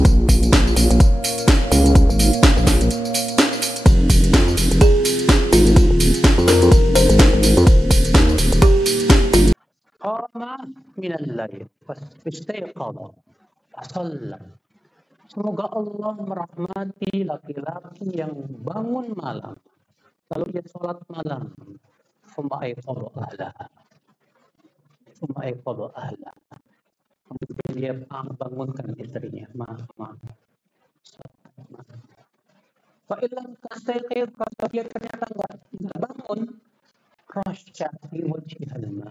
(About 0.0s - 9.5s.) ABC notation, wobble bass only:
X:1
M:4/4
L:1/16
Q:"Swing 16ths" 1/4=126
K:Fm
V:1 name="Wobble bass" clef=bass
B,,,2 B,,,2 B,,,2 B,,, B,,, z6 D,,2- | D,, A,,,2 z2 B,,,3 z8 | F,,,2 F,,,2 F,,2 F,,, F,,, z6 A,,,2- | A,,, E,,,2 z2 F,,3 F,,,3 A,,,2 A,,,2 F,, |
E,,,2 E,,,2 E,,2 E,,, E,,, z6 G,,,2 |]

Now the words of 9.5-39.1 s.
qama min al-lail fastayqadha. Semoga Allah merahmati laki-laki yang bangun malam lalu dia sholat malam. Summa ayqadha ayqadha ahla. Kemudian dia bangunkan istrinya. Kalau dia ternyata nggak bangun, rasya di